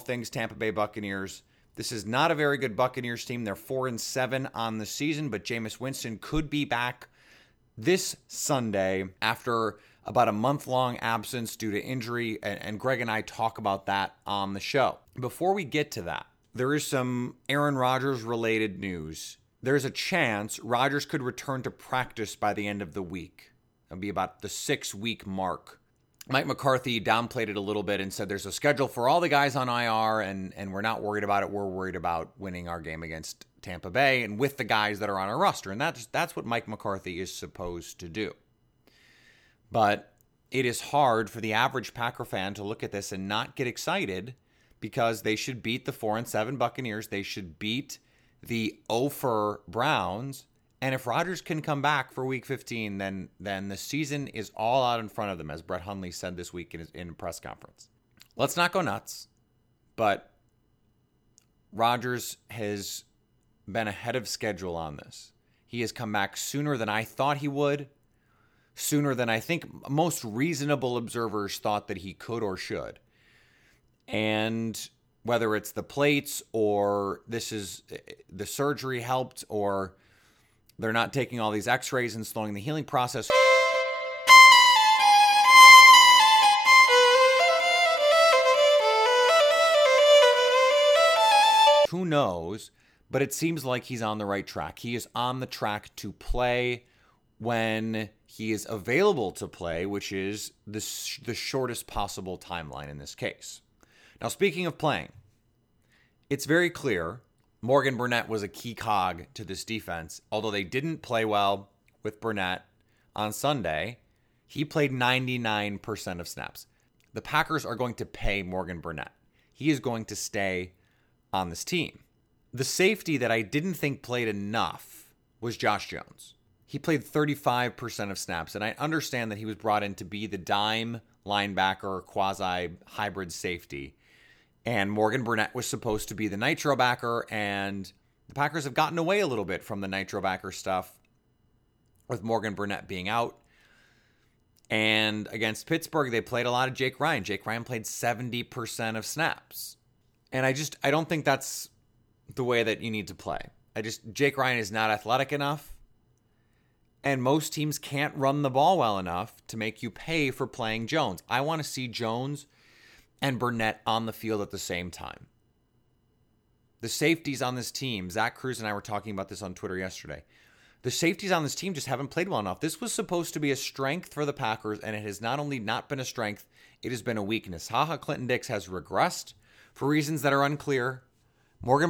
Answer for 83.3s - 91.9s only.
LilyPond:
\new Staff \with { instrumentName = "Violin" } { \time 2/4 \key c \major \tempo 4 = 126 c''4 r4 | c'''8 b''8 a''8 gis''8~ | gis''8 c'''4 b''8 | a''8 gis''8 c'''8 b'8 |
c''8 f''16 e''16 f''8 e''16 d''16 | e''8 c''16 c''16 d''8 a'8 | b'8 e''16 d''16 e''8 d''16 c''16 | d''8 b'16 b'16 c''8 d''8 |
e''8 a''16 gis''16 a''8 d''8 | }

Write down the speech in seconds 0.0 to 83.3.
things Tampa Bay Buccaneers. This is not a very good Buccaneers team. They're 4 and 7 on the season, but Jameis Winston could be back this Sunday after about a month long absence due to injury, and, Greg and I talk about that on the show. Before we get to that, there is some Aaron Rodgers related news. There's a chance Rodgers could return to practice by the end of the week. It'll be about the six week mark. Mike McCarthy downplayed it a little bit and said there's a schedule for all the guys on IR and, and we're not worried about it. We're worried about winning our game against Tampa Bay and with the guys that are on our roster. And that's that's what Mike McCarthy is supposed to do. But it is hard for the average Packer fan to look at this and not get excited because they should beat the 4 and 7 Buccaneers. They should beat the Ofer Browns and if Rodgers can come back for Week 15, then then the season is all out in front of them, as Brett Hundley said this week in his in press conference. Let's not go nuts, but Rodgers has been ahead of schedule on this. He has come back sooner than I thought he would, sooner than I think most reasonable observers thought that he could or should. And whether it's the plates or this is the surgery helped or they're not taking all these x rays and slowing the healing process.